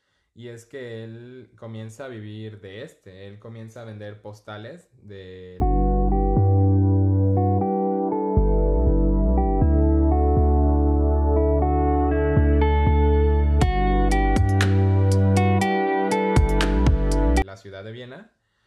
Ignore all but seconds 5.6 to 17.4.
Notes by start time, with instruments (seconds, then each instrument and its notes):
5.61 808-style bass G1, analog synth pad G3 D4 E4 B4, clean electric guitar F#4
6.12 clean electric guitar G4
6.36 808-style bass G2
7.37 clean electric guitar F#4
7.61 clean electric guitar G4
8.12 clean electric guitar A4
8.36 808-style bass G1
8.74 808-style bass B1
8.86 808-style bass G1
9.24 808-style bass B1
9.37 clean electric guitar G4
9.43 808-style bass G1
9.61 808-style bass D2, analog synth pad D3 D4 A4, clean electric guitar E4
10.11 clean electric guitar F#4
10.37 808-style bass D2
11.36 clean electric guitar E4
11.62 clean electric guitar F#4
12.11 clean electric guitar E4
12.36 808-style bass D2
12.61 clean electric guitar A4
12.86 808-style bass D2
13.61 808-style bass G1, analog synth pad G3 D4 E4 B4, clean electric guitar F#4, kick, closed hi-hat
14.11 clean electric guitar G4, closed hi-hat
14.36 808-style bass G2, kick, closed hi-hat
14.49 closed hi-hat
14.62 clap, closed hi-hat
15.12 closed hi-hat
15.37 clean electric guitar F#4, closed hi-hat
15.61 clean electric guitar G4, closed hi-hat
16.11 clean electric guitar A4, closed hi-hat
16.36 808-style bass G1, kick, closed hi-hat
16.49 closed hi-hat
16.61 clap, closed hi-hat
16.74 808-style bass B1
16.86 808-style bass G1, kick
17.12 closed hi-hat
17.24 808-style bass B1
17.37 clean electric guitar G4, closed hi-hat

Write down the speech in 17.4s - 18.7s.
la ciudad de Viena